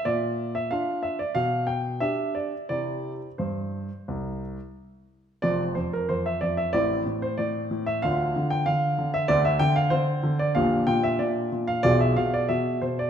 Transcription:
<<
  \new Staff \with { instrumentName = "Grand piano" } { \time 4/4 \key f \major \tempo 4 = 93 << { d''8. e''16 f''8 e''16 d''16 f''8 g''8 e''8 d''8 | d''4 c''2~ c''8 r8 | d''8 c''16 bes'16 c''16 e''16 d''16 e''16 d''8. c''16 d''8. e''16 | f''8. g''16 f''8. e''16 d''16 e''16 g''16 f''16 c''8. d''16 |
f''8 g''16 e''16 d''8. f''16 d''16 e''16 f''16 d''16 e''8 c''16 d''16 | } \\ { r1 | r1 | <c' f'>2 <c' e'>2 | <d' f'>1 |
<d' g'>2 <f' gis'>2 | } >> }
  \new Staff \with { instrumentName = "Grand piano" } { \clef bass \time 4/4 \key f \major bes,4 <d' f'>4 b,4 <d' g'>4 | <c e' g'>4 g,4 c,4 r4 | <f,, f,>8 f,8 f,8 f,8 <a,, a,>8 a,8 a,8 a,8 | <d, d>8 d8 d8 d8 <d, d>8 d8 d8 d8 |
<bes,, bes,>8 bes,8 bes,8 bes,8 <b,, b,>8 b,8 b,8 b,8 | }
>>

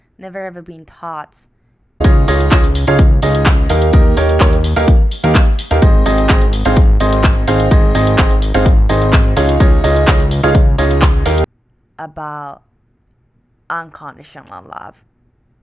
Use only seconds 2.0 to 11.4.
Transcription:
<<
  \new Staff \with { instrumentName = "Grand piano" } { \time 4/4 \key aes \major \tempo 4 = 127 <ees' f' aes' des'' ees''>8 <ees' f' aes' des'' ees''>8 <ees' f' aes' des'' ees''>16 r8 <ees' f' aes' des'' f''>16 r8 <ees' f' aes' des'' ees''>4 <bes ees' g' bes' f''>8 | <bes ees' g' bes' ees''>8 <bes ees' g' bes' des''>8 <bes ees' g' bes' des''>16 r8 <bes ees' g' bes' f''>16 r8. <bes ees' g' bes' f''>8 r8 <bes ees' g' bes' f''>16 | <c' ees' aes' c'' ees''>8 <c' ees' aes' c'' ees''>8 <c' ees' aes' c'' ees''>16 r8 <c' ees' aes' c'' f''>16 r8 <c' ees' aes' c'' ees''>4 <c' ees' aes' c'' f''>8 | <c' ees' aes' c'' ees''>8 <c' ees' aes' c'' ees''>8 <c' ees' aes' c'' ees''>16 r8 <c' ees' aes' c'' f''>16 r8 <c' ees' aes' c'' ees''>4 <ees' f' aes' des'' f''>8 |
<ees' f' aes' des'' ees''>8 <ees' f' aes' des'' ees''>8 <ees' f' aes' des'' ees''>16 r8 <ees' f' aes' des'' f''>16 r8 <ees' f' aes' des'' ees''>4 <bes ees' g' bes' f''>8 | }
  \new Staff \with { instrumentName = "Analog synth bass" } { \clef bass \time 4/4 \key aes \major des,8 des,8 des,8. des,8. des,4 ees,8 | ees,8 ees,8 ees,8. ees,16 r8. ees,16 r8. ees,16 | aes,,8 aes,,8 aes,,8. aes,,8. aes,,4 aes,,8 | aes,,8 aes,,8 aes,,8. aes,,8. aes,,4 des,8 |
des,8 des,8 des,8. des,8. des,4 ees,8 | }
  \new DrumStaff \with { instrumentName = "Drums" } \drummode { \time 4/4 <hh bd>8 hho16 hh16 <hc hh bd>16 hh16 hho16 hh16 <hh bd>8 hho16 hh16 <hc hh bd>8 hho16 hh16 | <hh bd>8 hho16 hh16 <hc hh bd>16 hh16 hho16 hh16 <hh bd>8 hho16 hh16 <hc hh bd>8 hho16 hh16 | <hh bd>8 hho16 hh16 <hc hh bd>16 hh16 hho16 hh16 <hh bd>8 hho16 hh16 <hc hh bd>8 hho16 hh16 | <hh bd>8 hho16 hh16 <hc hh bd>16 hh16 hho16 hh16 <hh bd>8 hho16 hh16 <hc hh bd>8 hho16 hh16 |
<hh bd>8 hho16 hh16 <hc hh bd>16 hh16 hho16 hh16 <hh bd>8 hho16 hh16 <hc hh bd>8 hho16 hh16 | }
>>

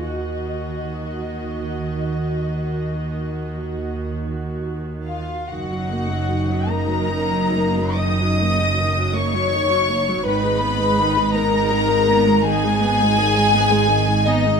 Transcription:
<<
  \new Staff \with { instrumentName = "Violin section" } { \time 12/8 \key ees \minor \tempo 4. = 51 ees''1~ ees''8 r4 f''8 | ges''4. bes''4. ees'''4. des'''4. | ces'''4. bes''4. aes''2~ aes''8 ees''8 | }
  \new Staff \with { instrumentName = "Violin section" } { \time 12/8 \key ees \minor ges'1~ ges'4~ ges'16 r16 f'8 | ges'4. bes'4. ees''4. des''4. | ces''4. bes'4. aes'2~ aes'8 ees'8 | }
  \new Staff \with { instrumentName = "Viola section" } { \clef bass \time 12/8 \key ees \minor << { ges'1~ ges'4.~ ges'16 r16 | ees'1. | ees'1. | } \\ { ges'1~ ges'4.~ ges'16 r16 | ees16 ges16 bes16 ges16 ees16 ges16 bes16 ges16 ees16 ges16 bes16 ges16 ees16 ges16 bes16 ges16 ees16 ges16 bes16 ges16 ees16 ges16 bes16 ges16 | ees16 aes16 ces'16 aes16 ees16 aes16 ces'16 aes16 ees16 aes16 ces'16 aes16 ees16 aes16 ces'16 aes16 ees16 aes16 ces'16 aes16 ees16 aes16 ces'16 aes16 | } >> }
  \new Staff \with { instrumentName = "Cello section" } { \clef bass \time 12/8 \key ees \minor ees1~ ees4.~ ees16 r16 | ges,1. | aes,1. | }
  \new Staff \with { instrumentName = "Double bass section" } { \clef bass \time 12/8 \key ees \minor ees,1~ ees,4.~ ees,16 r16 | ges,,1. | aes,,1. | }
>>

